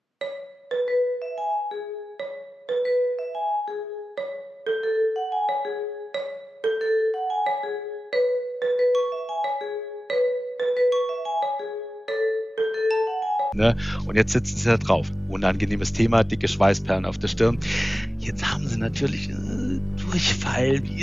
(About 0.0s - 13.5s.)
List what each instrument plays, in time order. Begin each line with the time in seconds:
0.21 marimba C#5
0.71 marimba B4
0.88 vibraphone B4
1.22 vibraphone E5
1.38 vibraphone G#5
1.71 vibraphone G#4
2.20 marimba C#5
2.69 marimba B4
2.85 vibraphone B4
3.19 vibraphone E5
3.35 vibraphone G#5
3.68 vibraphone G#4
4.18 marimba C#5
4.67 marimba A4
4.83 vibraphone A4
5.16 vibraphone F#5
5.32 vibraphone G#5
5.49 marimba C#5
5.65 vibraphone G#4
6.14 marimba C#5
6.64 marimba A4
6.81 vibraphone A4
7.14 vibraphone F#5
7.30 vibraphone G#5
7.46 marimba C#5
7.63 vibraphone G#4
8.13 vibraphone B4, marimba C#5
8.62 marimba B4
8.79 vibraphone B4
8.95 xylophone C#6
9.12 vibraphone E5
9.29 vibraphone G#5
9.44 marimba C#5
9.61 vibraphone G#4
10.10 vibraphone B4, marimba C#5
10.60 marimba B4
10.77 vibraphone B4
10.92 xylophone C#6
11.09 vibraphone E5
11.25 vibraphone G#5
11.43 marimba C#5
11.59 vibraphone G#4
12.08 vibraphone A4, marimba C#5
12.58 marimba A4
12.74 vibraphone A4
12.91 xylophone A5
13.07 vibraphone F#5
13.22 vibraphone G#5
13.39 marimba C#5